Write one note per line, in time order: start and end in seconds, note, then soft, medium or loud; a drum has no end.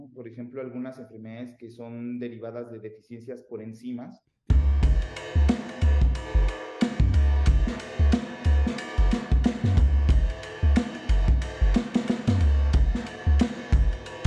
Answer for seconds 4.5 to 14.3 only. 4.50 4.80 C#2 medium
4.50 kick medium
4.83 5.00 F#1 loud
4.83 kick loud
4.83 ride medium
5.02 ride soft
5.16 ride medium
5.35 5.47 C#2 medium
5.49 snare loud
5.49 ride medium
5.69 ride soft
5.81 5.99 C#2 medium
5.81 ride medium
6.01 kick medium
6.15 ride medium
6.34 6.46 F#1 loud
6.48 ride medium
6.81 snare loud
6.81 ride loud
7.00 7.12 F#2 medium
7.00 kick medium
7.14 7.43 C#2 medium
7.14 ride medium
7.46 7.64 F#1 loud
7.46 kick loud
7.46 ride medium
7.67 snare soft
7.80 ride medium
7.99 8.11 C#2 loud
8.12 snare loud
8.12 ride medium
8.44 8.63 C#2 medium
8.44 ride medium
8.66 snare soft
8.78 ride medium
8.98 9.10 F#1 loud
8.98 ride soft
9.11 snare medium
9.11 ride medium
9.32 kick medium
9.44 snare loud
9.44 ride medium
9.64 9.76 F#2 medium
9.64 snare soft
9.77 10.07 C#2 medium
9.77 kick loud
9.77 ride medium
10.09 10.27 F#1 loud
10.09 kick loud
10.09 ride medium
10.30 ride soft
10.43 ride medium
10.63 10.75 C#2 medium
10.76 snare loud
10.76 ride loud
10.95 ride soft
11.09 11.26 F#1 medium
11.09 ride medium
11.28 kick medium
11.42 ride medium
11.61 11.73 F#1 loud
11.74 snare medium
11.74 ride medium
11.94 snare loud
11.94 ride medium
12.08 snare loud
12.08 ride medium
12.27 12.39 F#2 loud
12.27 snare medium
12.27 ride medium
12.40 12.71 C#2 medium
12.40 ride medium
12.73 12.91 F#1 medium
12.73 kick loud
12.73 ride medium
12.95 snare soft
13.06 ride medium
13.27 13.38 C#2 medium
13.39 snare loud
13.39 ride medium
13.72 13.90 F#1 medium
13.72 kick loud
13.72 ride medium
13.93 ride soft
14.06 ride medium